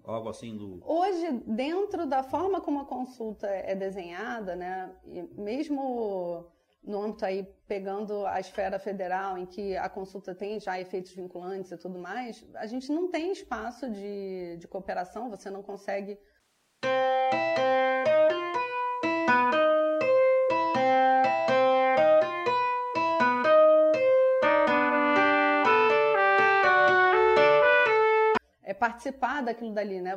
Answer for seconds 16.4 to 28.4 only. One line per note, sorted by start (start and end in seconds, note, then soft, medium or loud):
16.83 17.30 C4 medium
17.32 17.56 E4 medium
17.56 18.04 C4 medium
18.06 18.29 D#4 medium
18.30 18.54 F4 medium
18.54 19.02 B4 medium
19.03 19.27 E4 medium
19.28 19.52 B3 medium
19.52 20.00 D#4 medium
20.01 20.49 C5 medium
20.50 20.74 E4 medium
20.75 21.22 C4 medium
21.24 21.48 E4 medium
21.48 21.96 C4 medium
21.97 22.21 D#4 medium
22.21 22.45 F4 medium
22.46 22.94 B4 medium
22.95 23.19 E4 medium
23.20 23.44 B3 medium
23.44 23.92 D#4 medium
23.94 24.41 C5 medium
24.42 24.66 D4 medium
24.42 24.69 D#4 medium
24.67 25.15 B3 medium
24.67 24.91 D4 medium
24.91 25.61 D4 medium
25.16 25.63 G4 medium
25.65 25.89 B3 medium
25.65 26.16 A4 medium
25.90 26.37 D4 medium
26.15 26.65 G4 medium
26.38 26.62 A4 medium
26.63 27.14 F#4 medium
26.63 26.87 D5 medium
26.88 27.35 F#4 medium
27.13 27.61 A4 medium
27.36 27.84 D4 medium
27.62 27.88 B4 medium
27.86 28.33 A4 medium
27.86 28.34 A4 loud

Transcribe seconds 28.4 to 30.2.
é, participar daquilo dali, né?